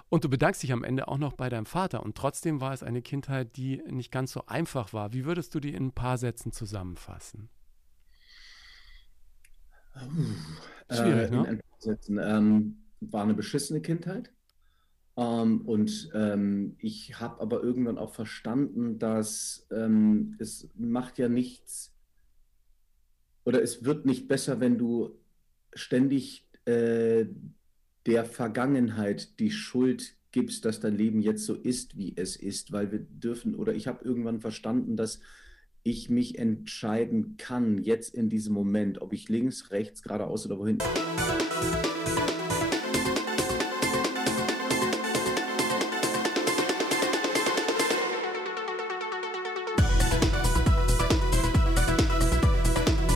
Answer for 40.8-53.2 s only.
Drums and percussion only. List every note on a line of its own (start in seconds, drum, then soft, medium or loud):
40.85 closed hi-hat medium
40.96 kick loud
40.96 snare medium
40.96 closed hi-hat medium
41.18 open hi-hat loud
41.29 closed hi-hat soft
41.40 kick loud
41.40 snare medium
41.40 closed hi-hat medium
41.51 open hi-hat medium
41.62 open hi-hat loud
41.73 closed hi-hat medium
41.84 kick loud
41.84 snare medium
41.84 closed hi-hat medium
42.06 open hi-hat loud
42.17 closed hi-hat medium
42.28 kick loud
42.28 snare medium
42.28 closed hi-hat medium
42.39 closed hi-hat soft
42.50 open hi-hat loud
42.61 closed hi-hat soft
42.72 kick loud
42.72 snare medium
42.72 closed hi-hat medium
42.72 shaker soft
42.94 snare medium
42.94 open hi-hat loud
42.94 shaker medium
43.05 closed hi-hat soft
43.05 shaker soft
43.16 kick loud
43.16 snare medium
43.16 closed hi-hat medium
43.16 shaker soft
43.27 closed hi-hat soft
43.38 snare medium
43.38 open hi-hat loud
43.38 shaker medium
43.49 closed hi-hat medium
43.49 shaker soft
43.60 kick loud
43.60 snare medium
43.60 closed hi-hat medium
43.60 shaker soft
43.82 snare medium
43.82 open hi-hat loud
43.82 shaker medium
43.93 closed hi-hat medium
43.93 shaker soft
44.04 kick loud
44.04 snare medium
44.04 closed hi-hat medium
44.04 shaker soft
44.15 closed hi-hat soft
44.26 snare medium
44.26 open hi-hat loud
44.26 shaker medium
44.38 closed hi-hat medium
44.38 shaker soft
44.49 kick loud
44.49 snare medium
44.49 closed hi-hat medium
44.49 shaker soft
44.71 snare medium
44.71 open hi-hat loud
44.71 shaker medium
44.82 closed hi-hat soft
44.82 shaker soft
44.93 kick loud
44.93 snare medium
44.93 closed hi-hat medium
44.93 shaker soft
45.04 open hi-hat medium
45.15 snare medium
45.15 open hi-hat loud
45.15 shaker medium
45.26 closed hi-hat medium
45.26 shaker soft
45.37 kick loud
45.37 snare medium
45.37 closed hi-hat medium
45.37 shaker soft
45.59 snare medium
45.59 open hi-hat loud
45.59 shaker medium
45.70 closed hi-hat medium
45.70 shaker soft
45.81 kick loud
45.81 snare medium
45.81 closed hi-hat medium
45.81 shaker soft
45.92 closed hi-hat soft
46.03 snare medium
46.03 open hi-hat loud
46.03 shaker medium
46.14 closed hi-hat medium
46.14 shaker soft
46.25 kick loud
46.25 snare medium
46.25 closed hi-hat medium
46.25 shaker soft
46.36 snare medium
46.47 snare medium
46.47 open hi-hat loud
46.47 shaker medium
46.58 snare medium
46.58 closed hi-hat medium
46.58 shaker soft
46.69 kick loud
46.69 snare loud
46.69 closed hi-hat medium
46.69 shaker soft
46.80 snare medium
46.80 closed hi-hat soft
46.91 snare loud
46.91 open hi-hat loud
46.91 shaker medium
47.02 snare medium
47.02 closed hi-hat medium
47.02 shaker soft
47.13 kick loud
47.13 snare loud
47.13 closed hi-hat medium
47.13 shaker soft
47.24 snare medium
47.35 snare loud
47.35 open hi-hat loud
47.35 shaker medium
47.46 snare medium
47.46 closed hi-hat medium
47.46 shaker soft
47.57 kick loud
47.57 snare loud
47.57 closed hi-hat medium
47.57 shaker soft
47.68 snare medium
47.68 closed hi-hat soft
47.79 snare loud
47.79 open hi-hat loud
47.79 shaker medium
47.90 snare medium
47.90 closed hi-hat medium
47.90 shaker soft
49.78 kick loud
49.78 closed hi-hat medium
49.78 crash loud
49.78 shaker soft
50.00 cross-stick medium
50.00 open hi-hat loud
50.00 shaker medium
50.11 closed hi-hat medium
50.11 shaker soft
50.22 kick loud
50.22 snare loud
50.22 closed hi-hat medium
50.22 shaker soft
50.33 closed hi-hat soft
50.44 open hi-hat loud
50.44 shaker medium
50.55 closed hi-hat medium
50.55 shaker soft
50.66 kick loud
50.66 closed hi-hat medium
50.66 shaker soft
50.88 open hi-hat loud
50.88 shaker medium
50.99 closed hi-hat medium
50.99 shaker soft
51.10 kick loud
51.10 snare loud
51.10 closed hi-hat medium
51.10 shaker soft
51.21 closed hi-hat soft
51.32 open hi-hat loud
51.32 shaker medium
51.44 closed hi-hat medium
51.44 shaker soft
51.55 kick loud
51.55 closed hi-hat medium
51.55 shaker soft
51.77 cross-stick medium
51.77 open hi-hat loud
51.77 shaker medium
51.88 closed hi-hat medium
51.88 shaker soft
51.99 kick loud
51.99 snare loud
51.99 closed hi-hat medium
51.99 shaker soft
52.10 closed hi-hat soft
52.21 cross-stick medium
52.21 open hi-hat loud
52.21 shaker medium
52.32 closed hi-hat medium
52.32 shaker soft
52.43 kick loud
52.43 closed hi-hat medium
52.43 shaker soft
52.65 open hi-hat loud
52.65 shaker medium
52.76 cross-stick medium
52.76 closed hi-hat medium
52.76 shaker soft
52.87 kick loud
52.87 snare loud
52.87 closed hi-hat medium
52.87 shaker soft
52.98 closed hi-hat soft
53.09 open hi-hat loud
53.09 shaker medium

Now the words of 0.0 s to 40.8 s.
Und du bedankst dich am Ende auch noch bei deinem Vater. Und trotzdem war es eine Kindheit, die nicht ganz so einfach war. Wie würdest du die in ein paar Sätzen zusammenfassen? Schwierig, äh, ne? Sätzen. Ähm, war eine beschissene Kindheit. Ähm, und ähm, ich habe aber irgendwann auch verstanden, dass ähm, es macht ja nichts oder es wird nicht besser, wenn du ständig äh, der Vergangenheit die Schuld gibst, dass dein Leben jetzt so ist, wie es ist, weil wir dürfen, oder ich habe irgendwann verstanden, dass ich mich entscheiden kann, jetzt in diesem Moment, ob ich links, rechts, geradeaus oder wohin